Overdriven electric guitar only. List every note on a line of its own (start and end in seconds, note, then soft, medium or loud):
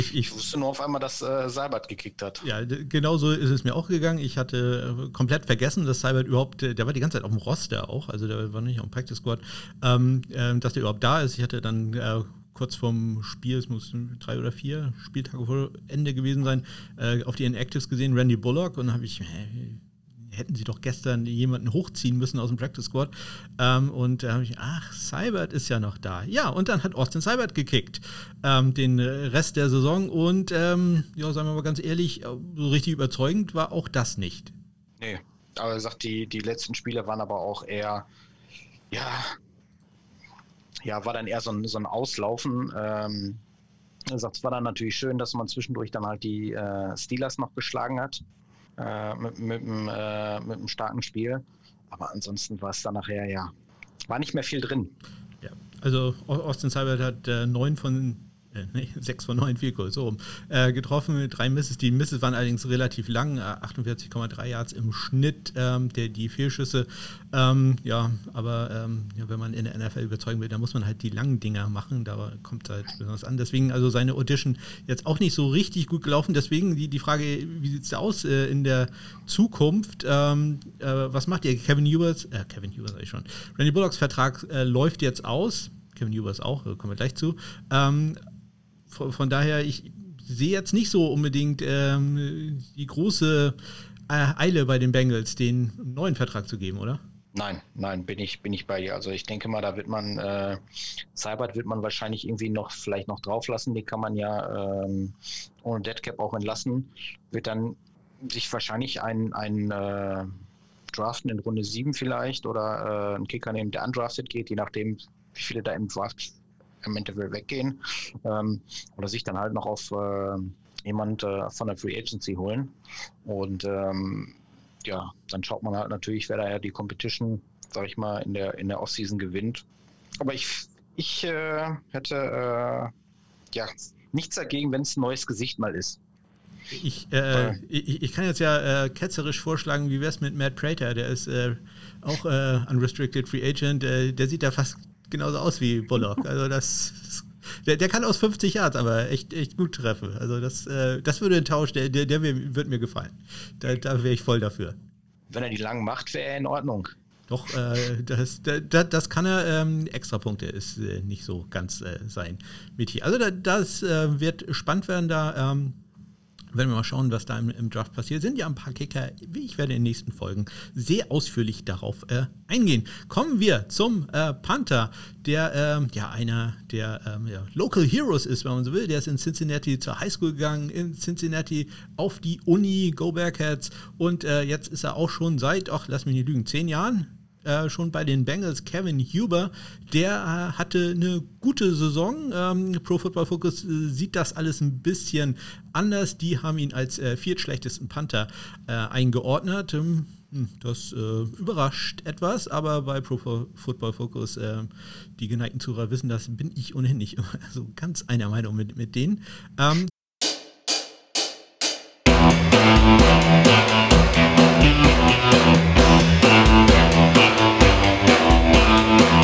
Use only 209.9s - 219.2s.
212.07 212.29 E2 loud
212.32 212.49 E2 medium
212.54 212.99 A2 loud
212.99 213.44 E2 loud
213.47 213.92 A2 loud
213.93 214.11 E2 medium
214.16 214.61 E2 loud
214.64 214.85 D3 loud
214.88 215.08 E2 loud
215.10 215.31 B2 loud
215.33 215.54 E2 loud
215.56 215.73 E2 medium
215.76 215.98 E2 loud
216.01 216.18 E2 medium
216.24 216.68 A2 loud
216.70 217.14 E2 loud
217.16 217.60 A2 loud
217.62 218.07 G2 loud
218.09 218.53 E2 loud
218.54 218.99 A2 loud
219.01 219.24 E2 loud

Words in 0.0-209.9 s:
ich, ich wusste nur auf einmal, dass äh, Seibert gekickt hat. Ja, genau so ist es mir auch gegangen. Ich hatte äh, komplett vergessen, dass Seibert überhaupt, äh, der war die ganze Zeit auf dem Roster auch, also der war nicht auf dem Practice Squad, ähm, äh, dass der überhaupt da ist. Ich hatte dann äh, kurz vorm Spiel, es muss drei oder vier Spieltage vor Ende gewesen sein, äh, auf die Inactives gesehen, Randy Bullock, und dann habe ich, hä, hätten sie doch gestern jemanden hochziehen müssen aus dem Practice Squad. Ähm, und da habe ich, ach, Cybert ist ja noch da. Ja, und dann hat Austin Cybert gekickt, ähm, den Rest der Saison. Und ähm, ja, sagen wir mal ganz ehrlich, so richtig überzeugend war auch das nicht. Nee, aber er sagt, die, die letzten Spiele waren aber auch eher, ja, ja, war dann eher so ein, so ein Auslaufen. Ähm, er sagt, es war dann natürlich schön, dass man zwischendurch dann halt die äh, Steelers noch geschlagen hat äh, mit, mit, äh, mit einem starken Spiel. Aber ansonsten war es dann nachher ja, war nicht mehr viel drin. Ja, also Austin Seibert hat äh, neun von nee, 6 von 9 Field Goals, so rum, äh, getroffen, drei Misses. Die Misses waren allerdings relativ lang, äh, 48,3 Yards im Schnitt, ähm, der, die Fehlschüsse. Ähm, ja, aber ähm, ja, wenn man in der NFL überzeugen will, dann muss man halt die langen Dinger machen, da kommt es halt besonders an. Deswegen also seine Audition jetzt auch nicht so richtig gut gelaufen. Deswegen die, die Frage, wie sieht es aus äh, in der Zukunft? Ähm, äh, was macht ihr? Kevin Hubers, äh, Kevin Hubers sag ich schon, Randy Bullocks Vertrag läuft jetzt aus. Kevin Hubers auch, kommen wir gleich zu. Ähm, von, von daher, ich sehe jetzt nicht so unbedingt ähm, die große äh, Eile bei den Bengals, den neuen Vertrag zu geben, oder? Nein, nein, bin ich, bin ich bei dir. Also ich denke mal, da wird man, äh, Cybert wird man wahrscheinlich irgendwie noch, vielleicht noch drauf lassen. Die kann man ja ähm, ohne Deadcap auch entlassen. Wird dann sich wahrscheinlich ein, ein äh, draften in Runde 7 vielleicht oder äh, einen Kicker nehmen, der undrafted geht, je nachdem, wie viele da im Draft im Endeffekt weggehen. Ähm, oder sich dann halt noch auf äh, jemand äh, von der Free Agency holen. Und ähm, ja, dann schaut man halt natürlich, wer da ja die Competition, sag ich mal, in der, in der Offseason gewinnt. Aber ich, ich äh, hätte äh, ja nichts dagegen, wenn es ein neues Gesicht mal ist. Ich, äh, ich, ich, kann jetzt ja äh, ketzerisch vorschlagen, wie wäre es mit Matt Prater? Der ist äh, auch äh, Unrestricted Free Agent. Äh, der sieht da fast genauso aus wie Bullock. Also das, der, der kann aus 50 Yards aber echt, echt gut treffen. Also das, äh, das würde ein Tausch, der, der, der wird mir gefallen. Da, da wäre ich voll dafür. Wenn er die lang macht, wäre er in Ordnung. Doch, äh, das, das, das kann er. Ähm, Extrapunkte ist äh, nicht so ganz äh, sein Metier. Also da, das äh, wird spannend werden da. Ähm, werden wir mal schauen, was da im, im, Draft passiert. Sind ja ein paar Kicker. Ich werde in den nächsten Folgen sehr ausführlich darauf äh, eingehen. Kommen wir zum äh, Panther, der ähm, ja einer der ähm, ja, Local Heroes ist, wenn man so will. Der ist in Cincinnati zur Highschool gegangen, in Cincinnati auf die Uni, Go Bearcats. Und äh, jetzt ist er auch schon seit, ach, lass mich nicht lügen, zehn Jahren äh, schon bei den Bengals, Kevin Huber, der äh, hatte eine gute Saison. Ähm, Pro Football Focus äh, sieht das alles ein bisschen anders. Die haben ihn als äh, viertschlechtesten Panther äh, eingeordnet. Ähm, hm, das äh, überrascht etwas, aber bei Pro Football Focus, die geneigten Zuhörer wissen, das bin ich ohnehin nicht so ganz einer Meinung mit, mit denen. Ähm,